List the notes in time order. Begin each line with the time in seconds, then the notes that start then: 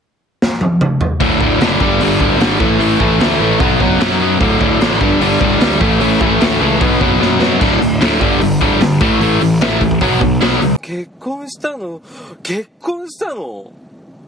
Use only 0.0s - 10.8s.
0.42 snare
0.61 high tom
0.81 mid tom
1.01 floor tom
1.20 D1 D2 A2 D3, kick, open hi-hat
1.41 D1 D2 A2 D3, kick
1.60 F#1 D2 A2 D3, snare, open hi-hat
1.80 G1 G2 D3 G3, kick
2.00 G1 G2 D3 G3, open hi-hat
2.20 D1 G2 D3 G3, kick
2.39 G#1 G2 D3 G3, snare, open hi-hat
2.59 A1 A2 E3 A3, kick
2.79 A1 A2 E3 A3, open hi-hat
3.00 A1 A2 E3 A3, kick
3.19 D2 A2 E3 A3, snare, open hi-hat
3.40 A1 A2 E3 A3
3.60 B1 B2 F#3 B3, kick, open hi-hat
3.80 F#1 B2 F#3 B3, kick
4.00 F#2 B2 F#3 B3, snare, open hi-hat
4.20 F#2 B2 F#3 B3
4.40 D1 D2 A2 D3, kick, open hi-hat
4.60 D1 D2 A2 D3, kick
4.80 A1 D2 A2 D3, snare, open hi-hat
5.00 G1 G2 D3 G3, kick
5.21 G1 G2 D3 G3, open hi-hat
5.40 D1 G2 D3 G3, kick
5.59 D2 G2 D3 G3, snare, open hi-hat
5.80 A1 A2 E3 A3, kick
6.00 A1 A2 E3 A3, open hi-hat
6.20 A1 A2 E3 A3, kick
6.39 D2 A2 E3 A3, snare, open hi-hat
6.60 C#2 A2 E3 A3
6.80 B1 B2 F#3 B3, kick, open hi-hat
7.01 F#1 B2 F#3 B3, kick
7.20 F#2 B2 F#3 B3, snare
7.40 F#2 B2 F#3 B3, snare
7.60 D1 D2 A2 D3, kick, crash
7.81 D1 D2 A2, open hi-hat
8.01 D2 A2 D3, snare, open hi-hat
8.20 G1 G2 D3 G3, kick, open hi-hat
8.41 G1 G2 D3, open hi-hat
8.61 D1 G2 D3 G3, kick, open hi-hat
8.80 G2 D3, snare, open hi-hat
9.01 A1 A2 E3 A3, kick, open hi-hat
9.20 A1 A2 E3 A3, open hi-hat
9.41 A1 A2 E3, open hi-hat
9.60 A1 A2 E3 A3, snare, open hi-hat
9.81 A1 A2 E3, kick, open hi-hat
9.91 kick
10.01 B1 B2 F#3 B3, kick, open hi-hat
10.21 B1 B2 F#3, kick, open hi-hat
10.41 B1 B2 F#3 B3, snare, open hi-hat
10.61 C#2 B2 F#3, open hi-hat